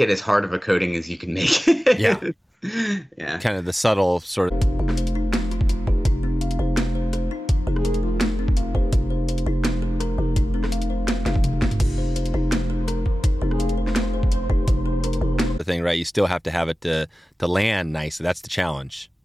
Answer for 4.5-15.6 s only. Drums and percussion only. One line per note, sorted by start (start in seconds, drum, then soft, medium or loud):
4.62 kick loud
4.62 closed hi-hat medium
4.89 cross-stick medium
4.89 snare soft
4.97 closed hi-hat medium
5.07 closed hi-hat soft
5.33 snare loud
5.33 closed hi-hat medium
5.51 closed hi-hat soft
5.61 kick loud
5.69 closed hi-hat medium
5.87 kick medium
6.05 kick loud
6.05 closed hi-hat medium
6.41 closed hi-hat medium
6.51 closed hi-hat soft
6.77 snare loud
6.77 closed hi-hat medium
7.13 cross-stick soft
7.13 closed hi-hat medium
7.49 kick loud
7.49 closed hi-hat medium
7.76 cross-stick medium
7.85 closed hi-hat medium
7.94 closed hi-hat soft
8.21 snare loud
8.21 closed hi-hat medium
8.48 kick loud
8.57 closed hi-hat medium
8.75 kick medium
8.93 kick loud
8.93 closed hi-hat medium
9.29 closed hi-hat medium
9.38 closed hi-hat soft
9.65 snare loud
9.65 closed hi-hat medium
10.00 cross-stick medium
10.00 closed hi-hat medium
10.36 kick loud
10.36 closed hi-hat medium
10.64 cross-stick medium
10.64 snare soft
10.72 closed hi-hat medium
10.82 closed hi-hat soft
11.08 snare loud
11.08 closed hi-hat medium
11.26 snare medium
11.26 closed hi-hat soft
11.35 kick loud
11.35 high tom medium
11.44 closed hi-hat medium
11.44 mid tom medium
11.53 mid tom medium
11.62 kick medium
11.62 snare loud
11.71 closed hi-hat soft
11.71 mid tom medium
11.80 kick loud
11.80 closed hi-hat medium
11.80 crash loud
12.16 closed hi-hat medium
12.26 closed hi-hat soft
12.52 snare loud
12.52 closed hi-hat medium
12.88 cross-stick medium
12.88 closed hi-hat medium
13.06 kick medium
13.24 kick loud
13.24 closed hi-hat medium
13.51 cross-stick medium
13.60 closed hi-hat medium
13.69 closed hi-hat soft
13.87 snare soft
13.96 snare loud
13.96 closed hi-hat medium
14.23 kick loud
14.32 closed hi-hat medium
14.50 kick medium
14.68 kick loud
14.68 closed hi-hat medium
15.04 closed hi-hat medium
15.13 closed hi-hat soft
15.39 snare loud
15.39 closed hi-hat medium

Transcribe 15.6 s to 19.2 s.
of thing, right? You still have to have it to to land nice. That's the challenge.